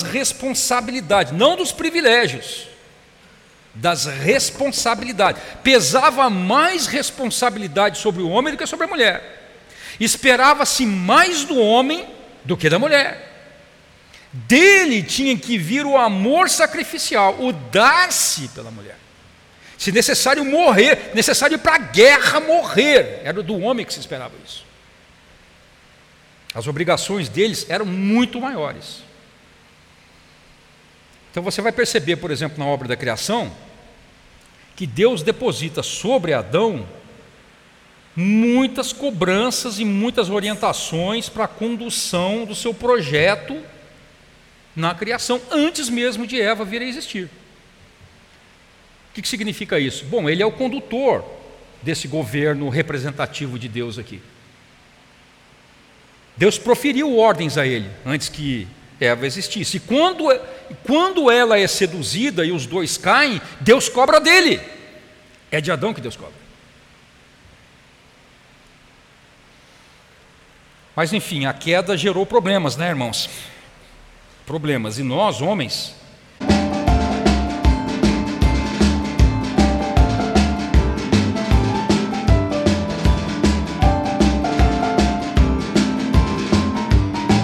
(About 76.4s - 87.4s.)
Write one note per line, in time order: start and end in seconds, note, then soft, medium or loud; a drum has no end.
76.40 76.85 G3 medium
76.40 76.85 A3 medium
76.40 76.85 D4 medium
76.44 76.71 A3 medium
76.44 76.69 D5 medium
76.44 76.47 F#5 medium
76.48 76.71 E2 loud
76.48 76.69 F2 medium
76.48 76.69 D3 medium
76.48 76.72 D4 medium
76.48 76.71 A4 medium
76.48 76.69 C5 medium
76.48 76.70 G5 loud
76.48 snare loud
76.48 hi-hat pedal medium
76.70 76.86 F2 medium
76.70 76.86 D3 medium
76.70 76.87 D4 soft
76.70 76.87 A4 soft
76.70 76.87 C5 medium
76.70 76.86 D5 medium
76.70 76.87 G5 medium
76.70 muted upright bass stroke medium
76.70 snare soft
76.86 77.10 D2 medium
76.86 77.23 F2 medium
76.86 77.23 C3 medium
76.86 77.10 F3 loud
76.86 77.07 G3 soft
76.86 77.08 A3 soft
76.86 77.10 A3 medium
76.86 77.08 D4 medium
76.86 77.10 D4 medium
76.86 77.08 A4 medium
76.86 77.10 A4 medium
76.86 77.08 C5 loud
76.86 77.09 F5 loud
76.86 kick loud
76.86 snare soft
76.99 snare soft
77.09 77.25 D4 soft
77.09 77.25 A4 medium
77.09 77.26 A4 soft
77.09 77.26 C5 soft
77.09 77.24 F5 medium
77.09 muted upright bass stroke medium
77.09 snare soft
77.22 77.48 A3 medium
77.22 77.25 E5 medium
77.26 77.48 C2 medium
77.26 77.47 F2 medium
77.26 77.47 D3 loud
77.26 77.49 D4 medium
77.26 77.47 A4 medium
77.26 77.46 C5 medium
77.26 78.01 F5 medium
77.26 snare loud
77.26 hi-hat pedal loud
77.47 77.63 F2 medium
77.47 77.63 D3 medium
77.47 77.63 D4 soft
77.47 77.64 A4 medium
77.47 77.64 C5 medium
77.47 snare soft
77.63 78.00 F2 medium
77.63 78.01 C3 loud
77.63 77.87 F3 medium
77.63 77.87 A3 medium
77.63 77.87 D4 medium
77.63 77.87 A4 medium
77.63 77.85 C5 loud
77.63 kick loud
77.63 snare soft
77.86 79.38 G3 medium
77.86 79.38 A3 medium
77.86 79.38 D4 medium
77.86 78.02 D4 medium
77.86 78.04 A4 medium
77.86 78.03 C5 medium
77.86 muted upright bass stroke soft
77.86 snare soft
78.03 78.25 A#1 loud
78.03 78.24 F2 medium
78.03 78.24 D3 medium
78.03 78.26 A3 medium
78.03 78.26 D4 medium
78.03 78.26 A4 medium
78.03 78.24 C5 medium
78.03 snare loud
78.03 hi-hat pedal medium
78.26 78.41 F2 medium
78.26 78.41 D3 medium
78.26 78.41 D4 soft
78.26 78.42 A4 medium
78.26 78.42 C5 medium
78.26 muted upright bass stroke medium
78.26 snare soft
78.41 78.64 C2 medium
78.41 78.78 F2 medium
78.41 78.78 C3 medium
78.41 78.64 F3 loud
78.41 78.65 A3 loud
78.41 78.65 D4 medium
78.41 78.65 A4 loud
78.41 78.63 C5 loud
78.41 kick loud
78.41 snare soft
78.54 snare soft
78.64 78.80 D4 soft
78.64 78.81 A4 medium
78.64 78.80 C5 medium
78.64 snare soft
78.73 snare soft
78.80 79.03 D2 loud
78.80 79.01 F2 medium
78.80 79.01 D3 loud
78.80 79.03 A3 medium
78.80 79.04 D4 medium
78.80 79.03 A4 medium
78.80 79.01 C5 medium
78.80 snare loud
78.80 hi-hat pedal medium
79.02 79.18 F2 medium
79.02 79.18 D3 medium
79.02 79.18 D4 medium
79.02 79.19 A4 medium
79.02 79.19 C5 medium
79.02 snare soft
79.18 79.41 A1 medium
79.18 79.55 F2 medium
79.18 79.55 C3 medium
79.18 79.41 F3 medium
79.18 79.42 A3 medium
79.18 79.42 D4 loud
79.18 79.42 A4 loud
79.18 79.40 C5 medium
79.18 kick loud
79.18 snare soft
79.41 79.57 D4 medium
79.41 79.58 A4 medium
79.41 79.58 C5 medium
79.41 snare soft
79.53 79.80 A3 medium
79.53 79.79 D5 medium
79.53 79.56 F#5 medium
79.58 79.80 C2 loud
79.58 79.78 F2 medium
79.58 79.78 D3 loud
79.58 79.81 D4 medium
79.58 79.79 A4 medium
79.58 79.77 C5 medium
79.58 79.79 G5 loud
79.58 snare loud
79.58 hi-hat pedal medium
79.79 79.95 F2 medium
79.79 79.95 D3 medium
79.79 80.69 G3 medium
79.79 80.70 A3 medium
79.79 80.70 D4 medium
79.79 79.96 D4 soft
79.79 79.97 A4 medium
79.79 79.96 C5 medium
79.79 79.95 D5 medium
79.79 79.96 G5 loud
79.79 snare soft
79.96 80.19 A1 medium
79.96 80.32 F2 medium
79.96 80.32 C3 medium
79.96 80.19 F3 medium
79.96 80.19 A3 medium
79.96 80.20 D4 loud
79.96 80.17 A4 medium
79.96 80.19 A4 medium
79.96 80.17 C5 medium
79.96 80.18 F5 medium
79.96 kick loud
79.96 snare soft
80.08 snare soft
80.18 80.35 D4 soft
80.18 80.34 A4 medium
80.18 80.36 A4 soft
80.18 80.35 C5 medium
80.18 80.34 F5 medium
80.18 snare soft
80.30 80.33 E5 medium
80.35 80.57 D2 loud
80.35 80.55 F2 medium
80.35 80.56 D3 medium
80.35 80.58 A3 medium
80.35 80.58 D4 medium
80.35 80.57 A4 medium
80.35 80.55 C5 medium
80.35 80.73 F5 medium
80.35 snare loud
80.35 hi-hat pedal loud
80.56 80.72 F2 medium
80.56 80.73 D3 medium
80.56 80.75 D4 soft
80.56 80.74 A4 medium
80.56 80.73 C5 medium
80.56 snare soft
80.73 80.95 C2 medium
80.73 81.09 C3 medium
80.73 80.97 C3 medium
80.73 81.31 E3 medium
80.73 80.97 E3 medium
80.73 81.10 G3 medium
80.73 80.97 G3 medium
80.73 81.32 A3 medium
80.73 80.97 C4 medium
80.73 81.32 D4 medium
80.73 80.96 G4 loud
80.73 80.95 A4 medium
80.73 kick loud
80.73 snare soft
80.96 81.11 G3 soft
80.96 81.12 C4 soft
80.96 81.13 G4 medium
80.96 81.12 A4 medium
80.96 muted upright bass stroke medium
80.96 snare soft
81.12 81.34 G2 medium
81.12 81.33 C3 medium
81.12 81.35 G3 medium
81.12 81.33 A3 medium
81.12 81.36 C4 medium
81.12 81.35 G4 medium
81.12 81.34 A4 medium
81.12 snare loud
81.12 hi-hat pedal medium
81.35 81.50 C3 medium
81.35 81.50 G3 soft
81.35 81.50 A3 medium
81.35 81.51 C4 medium
81.35 81.51 G4 medium
81.35 81.51 A4 medium
81.35 81.51 E5 medium
81.35 muted upright bass stroke medium
81.35 snare soft
81.43 snare soft
81.50 81.73 A2 medium
81.50 81.74 C3 medium
81.50 81.87 C3 medium
81.50 81.71 E3 soft
81.50 81.74 E3 medium
81.50 81.74 G3 medium
81.50 81.87 G3 loud
81.50 81.71 A3 soft
81.50 81.74 C4 medium
81.50 81.71 D4 medium
81.50 81.73 G4 loud
81.50 81.72 A4 loud
81.50 81.73 G5 medium
81.50 kick loud
81.50 snare soft
81.63 snare soft
81.69 81.89 A4 medium
81.69 81.72 G#5 medium
81.74 81.87 G3 soft
81.74 81.89 C4 soft
81.74 81.89 G4 soft
81.74 82.11 A5 loud
81.74 muted upright bass stroke medium
81.74 snare soft
81.88 82.10 C3 medium
81.88 82.12 C3 medium
81.88 82.12 G3 medium
81.88 82.10 A3 medium
81.88 82.12 C4 medium
81.88 82.11 G4 medium
81.88 82.10 A4 medium
81.88 snare loud
81.88 hi-hat pedal loud
82.11 82.27 C3 medium
82.11 82.26 G3 soft
82.11 82.27 A3 medium
82.11 82.28 C4 medium
82.11 82.28 G4 medium
82.11 82.28 A4 medium
82.11 82.28 G5 medium
82.11 muted upright bass stroke medium
82.11 snare soft
82.27 82.50 G2 medium
82.27 82.64 G2 medium
82.27 82.64 D3 medium
82.27 82.50 G3 medium
82.27 82.50 B3 medium
82.27 82.51 D4 medium
82.27 82.50 E4 medium
82.27 82.49 B4 medium
82.27 82.50 E5 loud
82.27 kick loud
82.27 snare soft
82.50 82.66 D4 soft
82.50 82.67 E4 soft
82.50 82.66 B4 medium
82.50 83.63 D5 loud
82.50 muted upright bass stroke medium
82.50 snare soft
82.66 82.88 F2 medium
82.66 82.87 G2 medium
82.66 82.88 E3 medium
82.66 82.89 B3 medium
82.66 82.90 D4 medium
82.66 82.89 E4 medium
82.66 82.87 B4 medium
82.66 snare loud
82.66 hi-hat pedal medium
82.88 83.04 G2 medium
82.88 83.78 E3 medium
82.88 83.04 E3 loud
82.88 83.78 A3 medium
82.88 83.79 B3 medium
82.88 83.04 D4 soft
82.88 83.05 E4 medium
82.88 83.05 B4 medium
82.88 muted upright bass stroke medium
82.88 snare soft
82.97 snare soft
83.04 83.27 E2 medium
83.04 83.41 G2 medium
83.04 83.41 D3 loud
83.04 83.27 G3 medium
83.04 83.28 B3 medium
83.04 83.28 D4 loud
83.04 83.26 E4 loud
83.04 83.25 B4 loud
83.04 kick loud
83.04 snare soft
83.16 snare soft
83.26 83.42 D4 medium
83.26 83.43 E4 medium
83.26 83.43 B4 medium
83.26 muted upright bass stroke medium
83.26 snare soft
83.43 83.66 D2 medium
83.43 83.64 G2 medium
83.43 83.64 E3 medium
83.43 83.66 B3 medium
83.43 83.66 D4 medium
83.43 83.66 E4 medium
83.43 83.64 B4 medium
83.43 snare loud
83.43 hi-hat pedal medium
83.66 83.81 G2 medium
83.66 83.81 E3 medium
83.66 83.81 D4 medium
83.66 83.83 E4 medium
83.66 83.82 B4 medium
83.66 snare soft
83.78 84.18 F2 medium
83.78 84.04 F2 medium
83.78 84.04 F3 medium
83.78 84.10 G3 medium
83.78 84.05 A3 medium
83.78 84.05 D4 medium
83.78 84.03 D5 loud
83.78 83.81 F#5 medium
83.78 kick loud
83.78 snare soft
83.82 84.18 C3 loud
83.82 84.10 A3 medium
83.82 84.10 D4 medium
83.82 84.04 A4 medium
83.82 84.02 C5 medium
83.82 84.04 G5 loud
84.03 84.19 D4 soft
84.03 84.20 A4 soft
84.03 84.20 C5 medium
84.03 84.19 D5 medium
84.03 84.20 G5 medium
84.03 muted upright bass stroke medium
84.03 snare soft
84.19 84.43 C2 medium
84.19 84.41 F2 medium
84.19 84.42 D3 medium
84.19 84.43 A3 medium
84.19 84.43 D4 medium
84.19 84.42 A4 medium
84.19 84.41 C5 medium
84.19 84.42 D5 medium
84.19 84.43 G5 medium
84.19 snare loud
84.19 hi-hat pedal medium
84.42 84.58 F2 medium
84.42 84.59 D3 medium
84.42 84.58 G3 soft
84.42 84.58 A3 soft
84.42 84.58 D4 medium
84.42 84.58 D4 soft
84.42 84.59 A4 medium
84.42 84.58 A4 medium
84.42 84.59 C5 medium
84.42 84.59 F5 medium
84.42 snare soft
84.51 snare soft
84.58 84.81 A#1 medium
84.58 84.95 F2 medium
84.58 84.96 C3 loud
84.58 84.82 F3 medium
84.58 84.82 A3 medium
84.58 84.82 D4 medium
84.58 84.80 A4 medium
84.58 84.81 A4 medium
84.58 84.79 C5 medium
84.58 84.81 F5 medium
84.58 kick loud
84.58 snare soft
84.70 snare soft
84.80 84.97 D4 medium
84.80 84.97 A4 medium
84.80 84.98 A4 soft
84.80 84.97 C5 medium
84.80 84.96 F5 loud
84.80 snare soft
84.97 85.20 B1 loud
84.97 85.18 F2 medium
84.97 85.19 D3 medium
84.97 85.20 A3 medium
84.97 85.21 D4 medium
84.97 85.21 A4 medium
84.97 85.19 C5 medium
84.97 85.36 F5 loud
84.97 snare loud
84.97 hi-hat pedal medium
85.20 85.35 F2 medium
85.20 85.36 D3 medium
85.20 85.36 D4 soft
85.20 85.36 A4 medium
85.20 85.36 C5 medium
85.20 muted upright bass stroke medium
85.20 snare soft
85.36 85.59 C2 medium
85.36 85.59 C3 medium
85.36 85.72 C3 medium
85.36 86.11 E3 medium
85.36 85.59 E3 medium
85.36 85.72 G3 medium
85.36 85.59 G3 medium
85.36 86.12 A3 medium
85.36 85.59 C4 medium
85.36 86.12 D4 medium
85.36 85.59 E4 medium
85.36 85.57 A4 medium
85.36 kick loud
85.36 snare soft
85.59 85.73 G3 medium
85.59 85.75 C4 medium
85.59 85.76 E4 medium
85.59 85.75 A4 medium
85.59 snare soft
85.74 85.96 D2 medium
85.74 85.96 C3 medium
85.74 85.98 G3 medium
85.74 85.96 A3 medium
85.74 85.98 C4 medium
85.74 85.97 E4 medium
85.74 85.96 A4 medium
85.74 snare loud
85.74 hi-hat pedal loud
85.97 86.12 C3 medium
85.97 86.13 G3 soft
85.97 86.12 A3 loud
85.97 86.13 C4 medium
85.97 86.14 E4 medium
85.97 86.13 A4 medium
85.97 muted upright bass stroke soft
85.97 snare soft
86.13 86.36 E2 medium
86.13 86.36 C3 loud
86.13 86.49 C3 medium
86.13 86.34 E3 medium
86.13 86.36 E3 medium
86.13 86.49 G3 loud
86.13 86.37 G3 medium
86.13 86.34 A3 soft
86.13 86.37 C4 medium
86.13 86.34 D4 medium
86.13 86.36 E4 medium
86.13 86.35 A4 loud
86.13 86.36 C6 medium
86.13 kick loud
86.13 snare soft
86.26 snare soft
86.36 86.51 G3 soft
86.36 86.52 C4 soft
86.36 86.53 E4 soft
86.36 86.52 A4 medium
86.36 snare soft
86.45 snare soft
86.52 86.75 F2 loud
86.52 86.73 C3 medium
86.52 86.75 G3 medium
86.52 86.73 A3 loud
86.52 86.75 C4 medium
86.52 86.75 E4 medium
86.52 86.73 A4 medium
86.52 86.75 C6 loud
86.52 snare loud
86.52 hi-hat pedal medium
86.74 86.89 C3 medium
86.74 86.89 G3 medium
86.74 86.90 A3 medium
86.74 86.91 C4 medium
86.74 86.91 E4 soft
86.74 86.91 A4 medium
86.74 86.91 A#5 medium
86.74 muted upright bass stroke medium
86.74 snare soft
86.90 87.26 G2 medium
86.90 87.13 G2 loud
86.90 87.27 D3 medium
86.90 87.13 G3 medium
86.90 87.14 D4 medium
86.90 87.14 E4 medium
86.90 87.12 B4 medium
86.90 kick loud
86.90 snare soft
87.13 87.29 D4 soft
87.13 87.30 E4 soft
87.13 87.30 B4 medium
87.13 87.29 A#5 loud
87.13 muted upright bass stroke medium
87.13 snare soft
87.29 87.44 G2 medium
87.29 87.44 A2 loud
87.29 87.44 E3 loud
87.29 87.44 G3 medium
87.29 87.44 D4 medium
87.29 87.44 E4 medium
87.29 87.44 B4 medium
87.29 87.44 G5 medium
87.29 snare loud
87.29 hi-hat pedal medium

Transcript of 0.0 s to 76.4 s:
responsabilidades, não dos privilégios das responsabilidades. Pesava mais responsabilidade sobre o homem do que sobre a mulher. Esperava-se mais do homem do que da mulher. Dele tinha que vir o amor sacrificial, o dar-se pela mulher. Se necessário morrer, necessário para a guerra morrer, era do homem que se esperava isso. As obrigações deles eram muito maiores. Então você vai perceber, por exemplo, na obra da criação, que Deus deposita sobre Adão muitas cobranças e muitas orientações para a condução do seu projeto na criação, antes mesmo de Eva vir a existir. O que, significa isso? Bom, ele é o condutor desse governo representativo de Deus aqui. Deus proferiu ordens a ele antes que Eva existisse. E quando, quando ela é seduzida e os dois caem, Deus cobra dele. É de Adão que Deus cobra. Mas enfim, a queda gerou problemas, né, irmãos? Problemas. E nós, homens,